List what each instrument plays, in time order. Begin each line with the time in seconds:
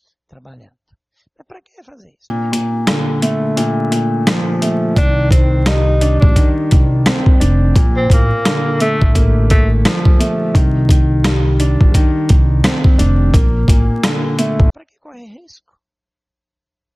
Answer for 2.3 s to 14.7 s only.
Already playing: grand piano A#2
2.52 grand piano A#2, closed hi-hat
2.87 grand piano D3, cross-stick, snare, closed hi-hat
3.22 grand piano A3, closed hi-hat
3.57 grand piano A#2, closed hi-hat
3.91 grand piano A#2, closed hi-hat
4.27 grand piano F3, cross-stick, snare, closed hi-hat
4.61 grand piano A3, closed hi-hat
4.96 upright bass C2, grand piano D#3, tenor saxophone D4, kick, closed hi-hat
5.31 grand piano D#3, tenor saxophone C4, kick, closed hi-hat
5.66 grand piano G3, tenor saxophone D#4, cross-stick, snare, closed hi-hat
6.01 grand piano D4, closed hi-hat
6.20 upright bass A#1, tenor saxophone D4, kick
6.36 grand piano D#3, kick, closed hi-hat
6.71 upright bass C2, grand piano D#3, kick, closed hi-hat
7.06 grand piano C4, cross-stick, snare, closed hi-hat
7.26 kick
7.40 upright bass F1, grand piano D4, closed hi-hat
7.75 upright bass A#1, grand piano A#2, kick, closed hi-hat
7.97 tenor saxophone C4
8.10 upright bass A1, grand piano A#2, tenor saxophone A#3, kick, closed hi-hat
8.45 grand piano D3, cross-stick, snare, closed hi-hat
8.80 grand piano A3, tenor saxophone A3, closed hi-hat
9.02 upright bass A1, kick
9.15 grand piano A#3, kick, closed hi-hat
9.50 tenor saxophone A3, kick, closed hi-hat
9.85 grand piano F3, cross-stick, snare, closed hi-hat
10.05 kick
10.20 grand piano A3, closed hi-hat
10.54 upright bass C2, grand piano D#3, kick, closed hi-hat
10.89 grand piano D#3, kick, closed hi-hat
11.24 grand piano G3, cross-stick, snare, closed hi-hat
11.60 grand piano D4, closed hi-hat
11.81 upright bass A#1, kick
11.94 grand piano D#3, kick, closed hi-hat
12.29 upright bass C2, grand piano D#3, kick, closed hi-hat
12.64 grand piano C4, cross-stick, snare, closed hi-hat
12.84 kick
12.98 upright bass F1, grand piano D4, closed hi-hat
13.34 upright bass A#1, grand piano A#3, kick, closed hi-hat
13.68 upright bass A1, grand piano A#2, kick, closed hi-hat
14.03 grand piano D3, cross-stick, snare, closed hi-hat
14.39 grand piano A3, closed hi-hat
14.60 upright bass A1, kick